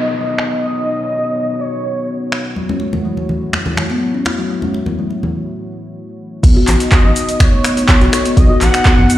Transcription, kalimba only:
2.56 F#3
2.69 C#4
3.05 F#3
3.66 E3
3.90 B3
4.02 F#3
4.14 C#4
4.26 E4
4.39 F#3
4.50 F#3
4.63 C#4
4.99 F#3
6.43 B3
6.56 F#4
6.92 B3
7.53 A3
7.77 D#4
7.89 B3
8.01 F#4
8.13 A4
8.26 B3
8.37 B3
8.50 F#4
8.85 B3

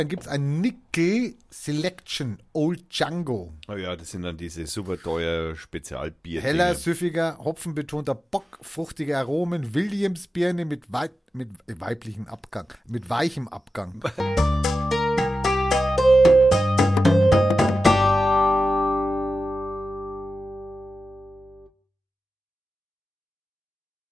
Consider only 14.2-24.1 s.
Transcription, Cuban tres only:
Already playing: A#4
14.37 D5
14.91 A#4
15.45 G4
15.71 D#5
15.98 C5
16.52 D#5
17.05 C5
17.32 D#5
17.85 G3 D4 G4

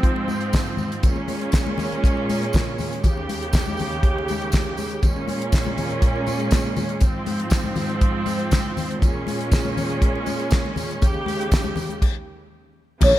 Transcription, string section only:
Already playing: G#2 F3 C4
1.04 A#2 G#3 C#4
3.02 D#2 C#3 G4
5.02 A#2 G#3 C#4
7.03 G#2 F3 C4
9.01 A#2 G#3 C#4
11.01 D#2 C#3 G4
13.01 C#3 G#3 A#3

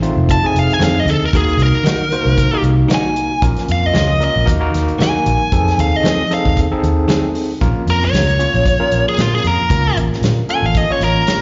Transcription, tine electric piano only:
0.02 A3 C4 D#4 F4
0.43 A3 C4 D#4 G#4
1.34 A#3 D#4 F#4 A#4
2.12 A#3 D#4 F#4 C5
2.53 A#3 D#4 F#4 A#4
3.42 A#3 C#4 F4 A#4
4.20 A#3 C#4 F4 A#4
4.46 A#3 D#4 F#4 A#4
4.60 A#3 D#4 F#4 A#4
5.53 C4 D#4 G#4 A4
6.31 C4 D#4 G#4 A4
6.72 C4 D#4 G#4 A4
7.61 A#3 C#4 F4 A#4
8.39 A#3 C#4 F4 C#5
8.80 A#3 C#4 F4 A#4
9.70 A#3 C#4 F4 A#4
10.49 A#3 C#4 F4 A4
10.90 A#3 C#4 F4 C#5

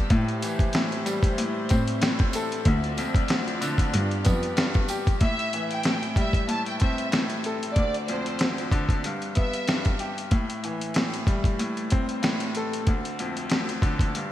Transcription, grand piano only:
Already playing: G2 B3 G4
0.10 A2
0.43 E3
0.76 A2
1.06 G3
1.38 A2
1.70 C4
2.01 A2
2.35 A4
2.67 D2
2.99 F2
3.30 D2
3.61 D3
3.94 G2
4.25 B3
4.57 G2
4.90 G4
5.21 A2
5.54 E3
5.86 A2
6.16 G3
6.49 A2
6.81 C4
7.12 A2
7.46 A4
7.77 D2
8.09 F2
8.41 D2
8.72 D3
9.05 G2
9.35 B3
9.68 G2
10.00 G4
10.32 A2
10.65 E3
10.97 A2
11.27 G3
11.59 A2
11.92 C4
12.23 A2
12.57 A4
12.88 D2
13.20 F2
13.52 D2
13.82 D3
14.16 G2

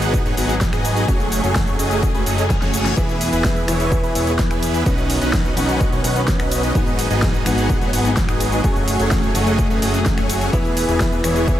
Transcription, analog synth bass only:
Already playing: G#1
0.26 G#1
0.37 G#1
0.73 G#1
1.08 F#1
1.44 F#1
1.79 F#1
2.15 F#1
2.26 F#1
2.62 F#1
2.97 E1
3.33 E1
3.68 E1
4.04 E1
4.15 E1
4.51 E2
4.86 B1
5.22 B1
5.57 B1
5.92 B1
6.04 B1
6.40 B1
6.75 G#1
7.11 G#1
7.46 G#1
7.81 G#1
7.93 G#1
8.29 G#1
8.64 F#1
9.00 F#1
9.35 F#1
9.70 F#1
9.82 F#1
10.18 F#1
10.53 E1
10.89 E1
11.24 E1

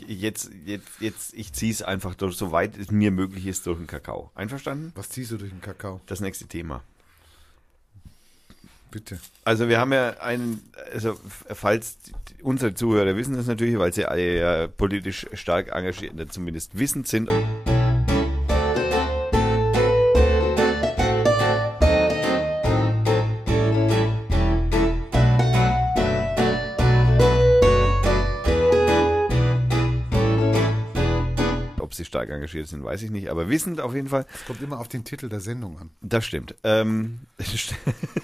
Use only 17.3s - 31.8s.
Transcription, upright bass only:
Already playing: A1
17.66 B1
18.08 C#2
18.50 D2
19.32 A1
20.15 D2
20.98 A1
21.81 D#2
22.64 A1
23.47 A1
24.30 E1
25.13 B1
25.96 F#1
26.79 B1
27.62 F#1
28.46 E2
29.29 B1
30.12 A1
30.95 E1

